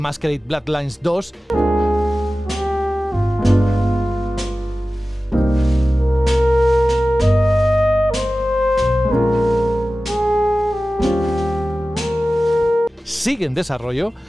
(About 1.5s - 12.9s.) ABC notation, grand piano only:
X:1
M:4/4
L:1/8
Q:"Swing" 1/4=63
K:Cm
V:1 name="Grand piano"
[A,CDF]4 [A,=B,DF]4 | [G,B,CE]8 | [A,C_DF]4 [G,CDF]4 |]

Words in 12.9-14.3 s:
sigue en desarrollo,